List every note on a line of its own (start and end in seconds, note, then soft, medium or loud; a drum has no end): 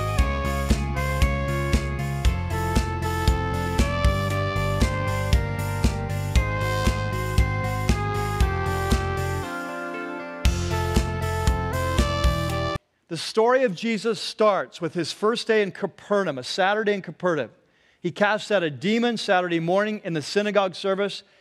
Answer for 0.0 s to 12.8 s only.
0.00 0.14 G#1 loud
0.00 0.19 G#2 medium
0.00 0.24 C4 medium
0.00 0.24 F#4 medium
0.00 0.19 G#4 medium
0.00 0.19 D#5 loud
0.00 0.19 D#7 medium
0.17 0.40 C#2 medium
0.17 2.25 C#3 medium
0.17 0.69 G#4 medium
0.17 0.70 C#5 loud
0.17 0.71 C#7 medium
0.17 kick loud
0.17 hi-hat pedal medium
0.17 ride medium
0.44 0.66 C#2 loud
0.44 0.96 F4 medium
0.44 open hi-hat medium
0.70 0.91 C#2 medium
0.70 1.72 G#4 medium
0.70 kick medium
0.70 snare loud
0.70 clap loud
0.70 ride medium
0.96 1.18 C#2 loud
0.96 1.48 F4 medium
0.96 1.22 C5 medium
0.96 1.21 C7 medium
0.96 open hi-hat medium
1.21 1.43 C#2 loud
1.21 2.30 C#4 medium
1.21 1.99 C#5 medium
1.21 2.00 C#7 loud
1.21 kick loud
1.21 hi-hat pedal medium
1.21 ride medium
1.48 1.69 C#2 medium
1.48 1.99 F4 medium
1.48 open hi-hat medium
1.73 1.95 C#2 loud
1.73 2.25 G#4 medium
1.73 kick medium
1.73 snare loud
1.73 clap medium
1.73 hi-hat pedal medium
1.73 ride medium
1.99 2.20 C#2 medium
1.99 2.50 F4 medium
1.99 open hi-hat medium
2.25 2.46 F1 loud
2.25 4.33 F3 medium
2.25 2.75 A4 medium
2.25 kick loud
2.25 hi-hat pedal medium
2.25 ride medium
2.50 2.72 F1 loud
2.50 3.01 E4 medium
2.50 2.99 A4 medium
2.50 3.00 A6 medium
2.50 open hi-hat medium
2.76 2.97 F1 loud
2.76 3.78 A4 medium
2.76 kick medium
2.76 snare loud
2.76 clap loud
2.76 hi-hat pedal medium
2.76 ride medium
3.02 3.23 F1 loud
3.02 3.53 E4 medium
3.02 3.76 A4 loud
3.02 3.75 A6 medium
3.02 open hi-hat medium
3.27 3.49 F1 loud
3.27 4.10 C4 medium
3.27 kick loud
3.27 hi-hat pedal medium
3.27 ride medium
3.52 3.74 F1 loud
3.52 3.66 D4 medium
3.52 open hi-hat medium
3.66 4.10 E4 medium
3.79 4.00 F1 loud
3.79 4.10 A4 medium
3.79 4.27 D5 loud
3.79 4.27 D7 medium
3.79 kick loud
3.79 snare loud
3.79 clap medium
3.79 hi-hat pedal medium
3.79 ride medium
4.04 4.47 G1 medium
4.04 4.29 G2 medium
4.04 kick loud
4.04 open hi-hat medium
4.30 6.35 G2 medium
4.30 4.81 G4 medium
4.30 4.84 D5 loud
4.30 4.79 D7 medium
4.30 hi-hat pedal medium
4.30 ride medium
4.56 4.77 G1 loud
4.56 5.06 D4 medium
4.56 open hi-hat medium
4.81 5.03 G1 medium
4.81 5.83 G4 medium
4.81 5.33 C5 loud
4.81 5.33 C7 medium
4.81 kick loud
4.81 snare loud
4.81 clap loud
4.81 hi-hat pedal medium
4.81 ride medium
5.07 5.28 G1 loud
5.07 5.57 D4 medium
5.07 open hi-hat medium
5.33 5.54 G1 loud
5.33 6.41 A#3 medium
5.33 6.06 A#4 medium
5.33 6.07 A#6 medium
5.33 kick loud
5.33 hi-hat pedal medium
5.33 ride medium
5.58 5.80 G1 medium
5.58 6.09 D4 medium
5.58 open hi-hat medium
5.84 6.05 G1 loud
5.84 6.35 G4 medium
5.84 kick medium
5.84 snare loud
5.84 clap medium
5.84 hi-hat pedal medium
5.84 ride medium
6.09 6.30 G1 medium
6.09 6.41 D4 medium
6.09 open hi-hat medium
6.35 6.56 G#1 loud
6.35 8.41 G#2 medium
6.35 6.85 G#4 medium
6.35 7.35 C5 loud
6.35 7.35 C7 loud
6.35 kick loud
6.35 hi-hat pedal medium
6.35 ride medium
6.61 6.82 G#1 loud
6.61 7.11 F#4 medium
6.61 open hi-hat medium
6.86 7.08 G#1 medium
6.86 7.88 G#4 medium
6.86 kick medium
6.86 snare loud
6.86 clap loud
6.86 hi-hat pedal medium
6.86 ride medium
7.12 7.33 G#1 loud
7.12 7.63 F#4 medium
7.12 open hi-hat medium
7.38 7.59 G#1 loud
7.38 8.70 C4 medium
7.38 7.86 C5 medium
7.38 7.87 C7 loud
7.38 kick loud
7.38 hi-hat pedal medium
7.38 ride medium
7.64 7.85 G#1 loud
7.64 8.14 F#4 medium
7.64 open hi-hat medium
7.89 8.10 G#1 loud
7.89 8.40 G#4 medium
7.89 8.43 G#4 loud
7.89 8.38 G#6 medium
7.89 kick loud
7.89 snare loud
7.89 clap medium
7.89 hi-hat pedal medium
7.89 ride medium
8.14 8.36 G#1 loud
8.14 8.46 F#4 medium
8.14 open hi-hat medium
8.40 8.61 F1 loud
8.40 10.44 F3 medium
8.40 9.45 G4 loud
8.40 8.91 A4 medium
8.40 9.44 G6 medium
8.40 kick loud
8.40 hi-hat pedal medium
8.40 ride medium
8.66 8.87 F1 loud
8.66 9.16 D4 medium
8.66 open hi-hat medium
8.91 9.13 F1 loud
8.91 9.94 A4 medium
8.91 kick loud
8.91 snare loud
8.91 clap loud
8.91 hi-hat pedal medium
8.91 ride medium
9.17 9.38 F1 loud
9.17 9.67 D4 medium
9.17 open hi-hat medium
9.43 10.50 C4 medium
9.43 10.20 F4 medium
9.43 10.21 F6 medium
9.69 10.18 D4 medium
9.94 10.44 A4 medium
10.20 10.50 D4 medium
10.45 10.66 F1 loud
10.45 12.29 F3 medium
10.45 10.95 A4 medium
10.45 kick loud
10.45 crash loud
10.71 10.92 F1 loud
10.71 11.21 E4 medium
10.71 11.19 A4 medium
10.71 open hi-hat medium
10.96 11.17 F1 medium
10.96 11.96 A4 medium
10.96 kick loud
10.96 snare loud
10.96 clap loud
10.96 hi-hat pedal medium
10.96 ride medium
11.21 11.43 F1 loud
11.21 11.72 E4 medium
11.21 11.74 A4 loud
11.21 open hi-hat medium
11.47 11.68 F1 loud
11.47 12.29 C4 medium
11.47 kick loud
11.47 hi-hat pedal medium
11.47 ride medium
11.73 11.94 F1 loud
11.73 12.74 E4 medium
11.73 11.98 C5 loud
11.73 open hi-hat medium
11.98 12.20 F1 loud
11.98 12.29 A4 medium
11.98 12.46 D5 loud
11.98 kick loud
11.98 snare loud
11.98 clap medium
11.98 hi-hat pedal medium
11.98 ride medium
12.24 12.66 E1 medium
12.24 12.48 E3 medium
12.24 kick loud
12.24 open hi-hat medium
12.49 12.77 E3 medium
12.49 12.77 G4 medium
12.49 12.77 D5 loud
12.49 hi-hat pedal medium
12.49 ride medium